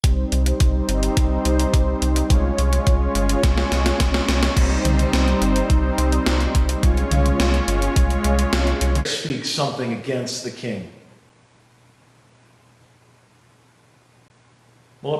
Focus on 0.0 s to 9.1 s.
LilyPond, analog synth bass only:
\new Staff \with { instrumentName = "Analog synth bass" } { \clef bass \time 4/4 \key c \minor \tempo 4 = 106 c,8 c,8 c,8 g,,8 c,8 c,8 c,8 c,8 | c,8 c,8 c,8 g,,8 c,8 c,8 c,8 c,8 | c,8 c,8 c,8 g,,8 c,8 c,8 c,8 c,8 | c,8 c,8 c,8 g,,8 c,8 c,8 c,8 c,8 | }